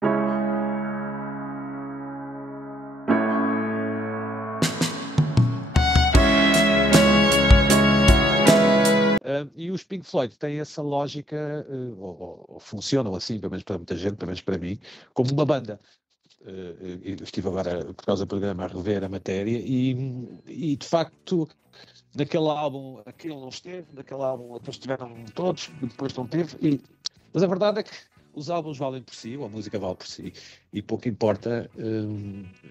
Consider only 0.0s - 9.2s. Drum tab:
CC |----------------|----------------|x---------------|
HH |----------------|----------------|--x-x-x-x-x-x-x-|
SD |----------------|--------oo------|--o-o-------o---|
T1 |----------------|-----------o----|----------------|
T2 |----------------|------------o---|----------------|
FT |----------------|--------------oo|----------------|
BD |----------------|----------------|o------o--o-----|